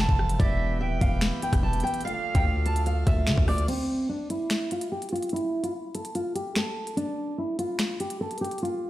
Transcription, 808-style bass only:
0.09 F1
0.40 E1
0.81 D1
0.91 E1
1.01 E1
1.53 E1
1.63 E1
2.35 D2
3.07 D2
3.27 D3
3.38 D2

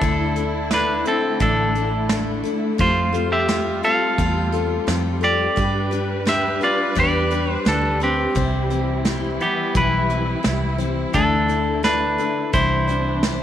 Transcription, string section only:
Already playing: E4
0.02 D3 A3
2.80 G3 F4
5.58 D4 B4
8.37 E3 E4
11.15 D3 A3
12.54 E3 C4 D4

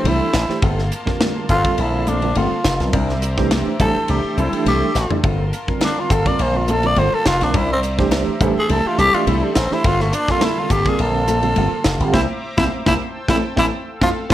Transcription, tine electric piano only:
Already playing: E3 A3 D4 G4 A4
0.48 E3 A3 D4 G4 C5
1.05 D3 G3 C4 F4 A#4
1.64 D3 G3 C4 F4 A4
2.22 D3 G3 C4 F4 A#4
2.80 D3 G3 C4 F4 A#4
3.37 E3 A3 D4 G4 C5
3.79 E3 A3 D4 G4 C5
4.52 E3 A3 D4 G4 A4
5.10 E3 A3 D4 G4 D5
5.67 D3 G3 C4 F4 A#4
6.26 D3 G3 C4 F4 A#4
6.83 D3 G3 C4 F4 A#4
7.40 D3 G3 C4 F4 A#4
7.98 E3 A3 D4 G4 C5
8.39 E3 A3 D4 G4 C5
9.13 E3 A3 D4 G4 D5
9.71 E3 A3 D4 G4 C5
10.28 D3 G3 C4 F4 A4
10.85 D3 G3 C4 F4 A#4
11.42 D3 G3 C4 F4 A4
12.00 D3 G3 C4 F4 G4
12.14 A#3 C4 E4
12.58 A#3 C4 E4
12.86 A#3 C4 E4
13.29 A3 C4 E4
13.56 A3 C4 E4
14.01 C4 E4 F4
14.30 C4 E4 F4

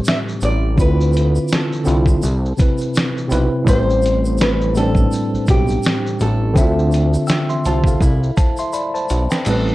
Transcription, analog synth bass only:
0.42 A1
0.78 D2
1.87 C2
2.23 C2
3.31 B1
3.67 A1
5.34 B1
5.49 B1
6.21 A1
6.56 D2
7.66 C2
8.01 C2
9.11 B1
9.46 A1

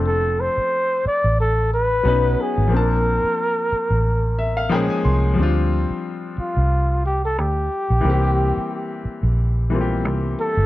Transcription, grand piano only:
Already playing: F3 A3 C4 D4 A4
2.03 F#3 B3 C#4 D#4
2.08 B4
2.68 F3 A#3
2.72 C4 D4
2.77 A5
4.39 E5
4.57 F5
4.69 F3 G#3 A#3 C#4 G5
4.74 G#4
4.90 G#5
5.05 C6
5.34 F3 G3
5.38 C4 D4
5.43 F4
8.01 E3 G3
8.05 A#3 C4
8.10 G4
9.70 E3 G3 A#3 C4
9.74 F4
9.81 G4

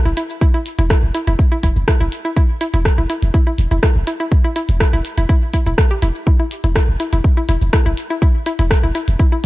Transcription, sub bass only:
0.05 E1
0.79 E1
1.03 E1
1.27 E1
1.63 E1
1.76 E1
2.01 E1
2.74 E1
2.98 E1
3.22 E1
3.58 E1
3.71 E1
3.96 E1
4.69 E1
4.93 E1
5.18 E1
5.66 D1
6.02 E1
6.64 E1
6.88 E1
7.13 E1
7.49 E1
7.61 E1
7.86 E1
8.59 E1
8.83 E1
9.08 E1

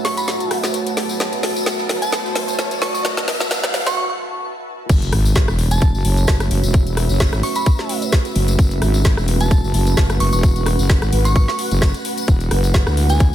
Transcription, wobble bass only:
4.89 F#1
5.13 G#1
5.48 E1
5.94 F#1
6.05 F#1
6.28 F#1
6.51 F#1
6.64 E1
7.10 F#1
7.33 G#1
8.36 F#1
8.59 F#1
8.82 G#1
9.18 E1
9.64 F#1
9.74 F#1
9.97 F#1
10.20 F#1
10.33 E1
10.79 F#1
11.02 G#1
11.13 G#1
11.71 F#1
12.28 E1
12.51 F#1
12.87 D2

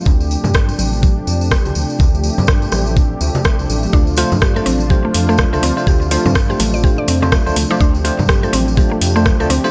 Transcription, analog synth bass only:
0.06 D2
0.45 G2
0.79 A1
1.27 F2
1.66 D2
1.76 D2
2.00 D2
2.38 G2
2.72 A1
3.21 D2
3.59 C2
3.69 A1
3.93 D2
4.32 G2
4.66 A1
5.15 F2
5.53 D2
5.63 D2
5.87 D2
6.26 G2
6.60 A1
7.08 F2
7.47 D2
7.56 D2
7.81 D2
8.19 G2
8.53 A1
9.01 F2
9.40 D2
9.50 D2

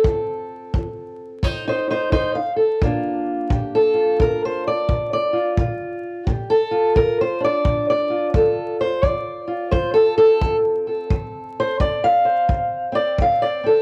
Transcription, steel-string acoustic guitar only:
Already playing: C4 F4 A4
0.05 F3
0.75 F3
1.43 F3 D#4 C5
1.68 D#4 C5
1.90 D#4 C5
2.11 F3 D#4 C5
2.35 F5
2.56 A4
2.82 A#2 A#3 D4 F4
3.51 A#2 G4
3.75 A4
3.94 F4
4.19 A#2 A#4
4.45 C5
4.67 D5
4.89 A#2
5.13 D5
5.33 F4
5.59 A#2 F4
6.26 A#2 G4
6.50 A4
6.71 F4
6.95 A#2 A#4
7.21 C5
7.40 D4
7.44 D5
7.65 A#2
7.90 D5
8.10 F4
8.34 F3 A4
8.81 C5
9.04 F3 D5
9.48 F4
9.71 F3 C5
9.94 A4
10.17 C4 A4
10.42 F3
10.87 A4
11.11 F3
11.60 C5
11.80 F3 D5
12.04 F5
12.25 C5
12.48 F3
12.92 C4 D5
13.18 F3 F5
13.42 D5
13.64 C4 A4

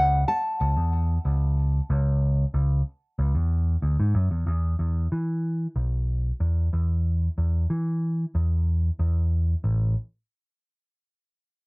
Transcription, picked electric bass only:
Already playing: C#2
0.61 C#2
0.77 E2
1.25 C#2
1.90 C#2
2.54 C#2
3.19 C#2
3.35 E2
3.82 D2
4.00 G#2
4.15 F#2
4.31 E2
4.47 E2
4.79 E2
5.12 E3
5.76 B1
6.40 E2
6.73 E2
7.38 E2
7.70 E3
8.35 E2
8.99 E2
9.64 A1

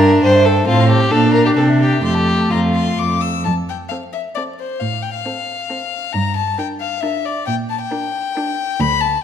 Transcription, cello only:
Already playing: G2
0.23 G2
0.67 A2
1.12 A#2
1.57 C3
2.04 F2
2.52 F2
2.99 F2
3.46 F2
4.81 A2
6.14 G2
7.47 A#2
8.80 D2

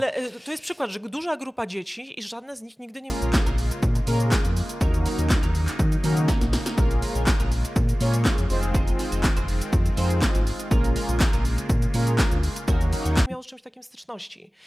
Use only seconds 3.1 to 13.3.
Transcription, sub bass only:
3.22 A#1
3.46 A#1
3.83 A#2
4.07 A#2
4.45 F2
4.81 D#2
5.19 D#2
5.43 D#2
5.79 D#3
6.04 D#3
6.41 A#1
6.78 A#1
7.15 A#1
7.40 A#1
7.76 A#2
8.01 A#2
8.38 F2
8.50 F1
9.12 F1
9.37 F1
9.73 F2
9.97 F2
10.35 G#1
10.71 A#1
11.09 A#1
11.33 A#1
11.69 A#2
11.94 A#2
12.32 D2
12.68 D#2
13.05 D#2

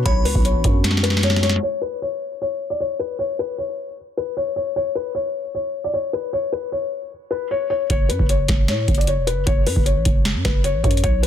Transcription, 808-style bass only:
0.06 B1
0.25 C#2
0.35 B1
0.55 A1
0.65 F#2
7.90 F#1
8.10 F#2
8.19 F#1
8.49 F#1
8.68 A2
8.88 F#1
9.18 E1
9.32 F#1
9.47 F#1
9.66 F#2
9.76 F#1
9.96 A1
10.06 F#1
10.35 F#2
10.45 F#1
10.74 A1
10.84 F#2
11.04 B1

